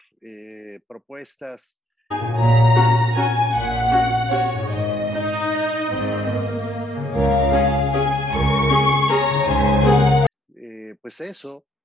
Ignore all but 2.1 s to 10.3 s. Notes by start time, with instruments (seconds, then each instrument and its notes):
Already playing: harp G#2 G#3 D#4 D#5
2.20 harp A#2
2.25 harp C#4
2.29 harp F#4
2.34 cello section A#2, harp C#5, violin section A#5
2.38 double bass section A#1, violin section A#5
2.76 viola section C#4 F#4
3.16 viola section C#4 F#4, violin section G#5
3.53 double bass section A#1, cello section A#2, violin section F#5
3.91 viola section C#4 F#4
4.31 viola section C#4 F#4, violin section C#5
4.54 harp G#2
4.58 harp D#4
4.62 harp G#4
4.67 harp C5, violin section D#5
4.71 double bass section G#1, cello section G#2
5.12 viola section D#4
5.93 double bass section G#1, cello section G#2, viola section C4
6.33 viola section A#3
6.96 harp C#3
7.00 harp C#4
7.05 harp G#4
7.09 harp C#5
7.13 cello section C#2, double bass section C#2, violin section A#4 F5
7.52 viola section C#4 G#4, violin section G#4
7.93 viola section C#4 G#4, violin section G#5
8.32 cello section C#2, double bass section C#2, violin section A#4 C#6
8.70 viola section C#4 G#4, violin section G#4
9.10 viola section C#4 G#4, violin section C#5 A#5
9.30 harp C#3
9.34 harp D#4
9.39 harp G#4
9.43 cello section C#2, double bass section C#2, harp C5, violin section G#5
9.48 violin section C5
9.85 viola section C4 G#4, violin section A#4 F#5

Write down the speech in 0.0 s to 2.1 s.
eh, propuestas,